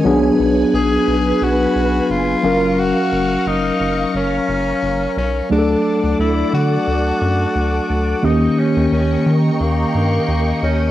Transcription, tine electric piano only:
0.04 2.39 F#3 medium
0.04 2.40 B3 medium
0.04 2.40 D4 medium
0.04 2.41 G#4 medium
2.43 5.12 F#3 medium
2.43 5.13 C#4 medium
2.43 5.13 A#4 medium
2.43 5.13 F5 medium
5.50 8.19 F#3 medium
5.50 8.19 A3 medium
5.50 8.20 D4 medium
5.50 5.59 G#4 medium
5.59 8.23 A4 medium
8.22 10.90 D#3 medium
8.22 10.90 A#3 medium
8.22 10.90 C#4 medium
8.22 10.90 G4 medium

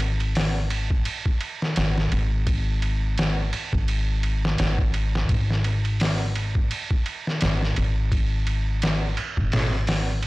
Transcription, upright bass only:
0.00 1.03 G#1 medium
1.77 2.08 G#1 medium
2.12 3.50 G#1 medium
3.73 4.56 G#1 medium
4.60 5.27 G#1 medium
5.29 6.68 G#1 medium
7.42 7.74 G#1 medium
7.78 9.15 G#1 medium
9.37 10.21 G#1 medium

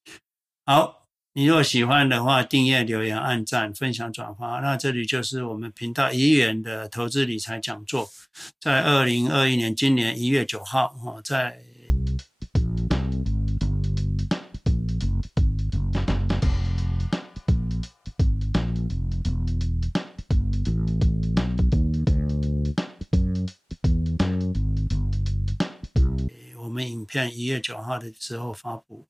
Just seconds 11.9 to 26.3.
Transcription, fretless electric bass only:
11.90 12.15 C2 medium
12.42 muted fretless electric bass stroke medium
12.55 12.86 A#1 medium
12.90 13.21 C2 loud
13.25 13.56 G#1 medium
13.61 14.22 G1 loud
14.54 muted fretless electric bass stroke medium
14.67 14.97 A#1 medium
15.02 15.21 F#1 loud
15.24 muted fretless electric bass stroke soft
15.37 15.68 G#1 medium
15.73 16.03 F#1 medium
16.08 16.38 F#1 medium
16.43 17.04 F1 medium
17.36 muted fretless electric bass stroke soft
17.49 17.79 A#1 medium
18.07 muted fretless electric bass stroke soft
18.20 18.50 G#1 medium
18.55 18.85 A#1 medium
18.90 19.21 F1 medium
19.25 19.86 E1 loud
20.18 muted fretless electric bass stroke soft
20.31 20.61 G1 medium
20.67 21.37 A1 loud
21.37 21.67 B1 medium
21.73 22.03 D#2 medium
22.07 22.69 D2 loud
23.01 muted fretless electric bass stroke medium
23.13 23.44 F#2 medium
23.71 muted fretless electric bass stroke soft
23.84 24.15 E2 medium
24.20 24.50 F#2 medium
24.55 24.85 G#1 medium
24.90 25.51 G1 medium
25.83 muted fretless electric bass stroke soft
25.96 26.27 C2 medium

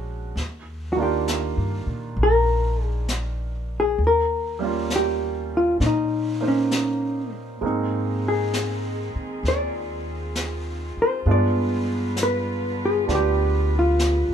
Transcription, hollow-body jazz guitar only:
0.93 1.00 F#4 soft
1.03 2.23 G4 medium
2.23 2.83 A#4 medium
2.83 3.07 G#4 medium
3.80 4.02 G#4 medium
4.07 4.95 A#4 medium
4.96 5.57 G4 medium
5.57 5.80 F4 medium
5.81 5.83 D4 soft
5.86 6.48 D#4 medium
6.48 7.33 C#4 soft
8.28 9.48 G#4 medium
9.48 10.34 D5 medium
11.02 11.29 C5 medium
11.31 12.23 D5 medium
12.23 12.84 B4 medium
12.85 13.12 G#4 medium
13.15 13.76 G4 medium
13.79 14.34 F4 medium

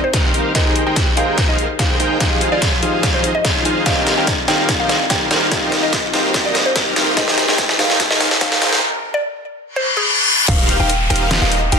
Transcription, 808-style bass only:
0.00 0.12 D#1 loud
0.14 0.32 D#2 medium
0.34 0.53 D#1 medium
0.86 1.15 D#1 medium
1.17 1.46 D#1 medium
1.79 1.98 D#2 medium
2.00 2.19 D#2 loud
2.52 2.81 F1 loud
3.14 3.43 F1 loud
3.65 3.84 F2 medium
6.96 7.15 D#2 loud
10.48 10.78 D#1 medium
10.80 11.08 D#1 loud
11.10 11.40 D#1 loud
11.42 11.70 D#1 loud
11.72 11.78 D#1 loud

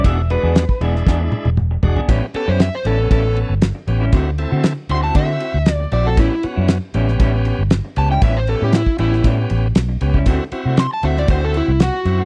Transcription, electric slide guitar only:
2.36 2.48 A4 medium
2.49 2.60 C5 medium
2.62 2.74 E5 medium
2.75 2.86 C5 medium
2.87 3.11 A4 medium
3.12 3.36 A4 loud
4.91 5.03 C6 loud
5.04 5.15 A5 medium
5.16 5.73 E5 loud
5.73 5.90 D5 loud
5.93 6.06 D5 medium
6.07 6.18 A4 medium
6.19 6.43 E4 medium
7.98 8.11 A5 loud
8.12 8.23 G5 medium
8.24 8.36 E5 medium
8.37 8.48 C5 medium
8.49 8.61 A4 medium
8.64 8.74 G4 medium
8.75 8.99 E4 medium
9.00 9.24 E4 medium
10.79 10.92 C6 loud
10.94 11.04 A5 medium
11.05 11.17 E5 medium
11.19 11.30 D5 medium
11.31 11.43 C5 medium
11.45 11.55 A4 medium
11.57 11.81 E4 medium
11.83 12.25 F#4 medium

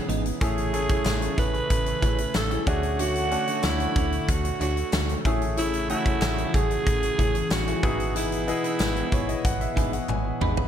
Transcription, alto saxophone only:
0.43 1.35 G#4 loud
1.39 2.38 B4 loud
2.36 2.68 A4 loud
2.68 3.02 G#4 medium
3.00 3.66 F#4 loud
3.65 4.31 E4 medium
4.30 4.61 F#4 medium
4.62 5.22 F#4 medium
5.58 5.88 E4 medium
5.90 6.50 E4 loud
6.55 7.54 G#4 loud
7.52 8.16 F#4 loud
8.17 10.06 E4 medium

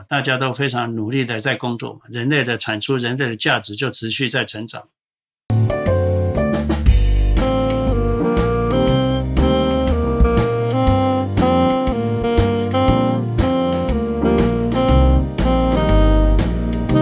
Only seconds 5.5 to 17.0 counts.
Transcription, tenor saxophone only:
7.41 7.94 C4 medium
7.93 8.23 A#3 medium
8.24 8.74 A#3 medium
8.73 9.21 C4 medium
9.42 9.94 C4 medium
9.92 10.23 A#3 medium
10.24 10.74 A#3 medium
10.73 11.22 C4 loud
11.42 11.94 C4 medium
11.93 12.23 A#3 medium
12.23 12.69 A#3 medium
12.74 13.19 C4 medium
13.43 13.95 C4 medium
13.93 14.24 A#3 medium
14.24 14.70 A#3 medium
14.75 15.20 C4 loud
15.45 15.73 C4 medium
15.77 16.37 D#4 medium
16.94 17.01 D#4 medium

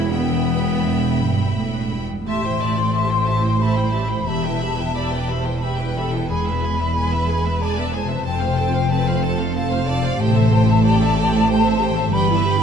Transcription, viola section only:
0.00 0.11 E4 medium
0.11 1.56 B3 medium
2.27 2.43 G4 soft
2.27 2.43 E5 soft
2.44 2.62 E4 soft
2.44 2.62 C5 soft
2.61 2.78 G4 soft
2.61 2.79 E5 soft
2.78 2.95 E4 soft
2.78 2.95 C5 soft
2.94 3.10 G4 soft
2.94 3.10 E5 soft
3.11 3.28 E4 soft
3.11 3.28 C5 soft
3.27 3.44 G4 soft
3.27 3.44 E5 soft
3.43 3.60 E4 soft
3.43 3.61 C5 soft
3.61 3.76 G4 soft
3.61 3.77 E5 soft
3.78 3.94 E4 soft
3.78 3.95 C5 soft
3.93 4.11 G4 soft
3.93 4.11 E5 soft
4.10 4.27 E4 soft
4.10 4.28 C5 soft
4.28 4.44 G4 soft
4.28 4.44 E5 soft
4.45 4.62 E4 soft
4.45 4.62 B4 soft
4.61 4.78 G4 soft
4.61 4.78 E5 soft
4.78 4.95 E4 soft
4.78 4.95 B4 soft
4.94 5.11 G4 soft
4.94 5.10 E5 soft
5.12 5.29 E4 soft
5.12 5.29 B4 soft
5.29 5.46 G4 soft
5.29 5.46 E5 soft
5.46 5.63 E4 soft
5.46 5.63 B4 soft
5.62 5.78 G4 soft
5.62 5.78 E5 soft
5.80 5.97 E4 soft
5.80 5.97 B4 soft
5.97 6.13 G4 soft
5.97 6.14 E5 soft
6.14 6.30 E4 soft
6.14 6.30 B4 soft
6.29 6.45 G#3 soft
6.29 6.45 G#4 soft
6.48 6.64 B3 soft
6.48 6.64 B4 soft
6.64 6.80 G#3 soft
6.64 6.80 G#4 soft
6.81 6.97 B3 soft
6.81 6.97 B4 soft
6.96 7.11 G#3 soft
6.96 7.11 G#4 soft
7.13 7.29 B3 soft
7.13 7.29 B4 soft
7.28 7.45 G#3 soft
7.28 7.44 G#4 soft
7.45 7.61 B3 soft
7.45 7.61 B4 soft
7.61 7.76 G#3 soft
7.61 7.76 G#4 soft
7.77 7.93 B3 soft
7.77 7.93 B4 soft
7.94 8.10 G#3 soft
7.94 8.10 G#4 soft
8.10 8.26 B3 soft
8.10 8.26 B4 soft
8.26 8.41 C4 soft
8.26 8.41 A4 soft
8.42 8.58 A3 soft
8.42 8.58 C5 soft
8.57 8.74 C4 soft
8.57 8.74 A4 soft
8.73 8.90 A3 soft
8.73 8.90 C5 soft
8.89 9.05 C4 soft
8.89 9.05 A4 soft
9.06 9.23 A3 soft
9.06 9.23 C5 soft
9.22 9.39 C4 soft
9.22 9.39 A4 soft
9.39 9.55 A3 soft
9.39 9.55 C5 soft
9.55 9.71 C4 soft
9.55 9.71 A4 soft
9.71 9.88 A3 soft
9.71 9.88 C5 soft
9.86 10.03 C4 soft
9.86 10.03 A4 soft
10.03 10.17 A3 soft
10.03 10.20 C5 soft
10.18 10.34 A3 medium
10.18 10.34 G4 medium
10.34 10.52 C4 soft
10.34 10.52 A4 soft
10.51 10.68 A3 soft
10.51 10.68 G4 soft
10.67 10.84 C4 soft
10.67 10.84 A4 soft
10.84 10.99 A3 soft
10.84 10.99 G4 soft
10.99 11.16 C4 soft
10.99 11.16 A4 soft
11.15 11.32 A3 soft
11.15 11.32 G4 soft
11.32 11.48 C4 soft
11.32 11.48 A4 soft
11.47 11.62 A3 medium
11.47 11.62 G4 medium
11.62 11.80 C4 soft
11.62 11.79 A4 soft
11.79 11.96 A3 soft
11.79 11.96 G4 medium
11.95 12.12 C4 soft
11.95 12.12 A4 soft
12.11 12.27 G3 medium
12.11 12.27 G4 medium
12.28 12.45 B3 soft
12.28 12.45 E4 medium
12.43 12.61 G3 medium
12.43 12.61 G4 medium

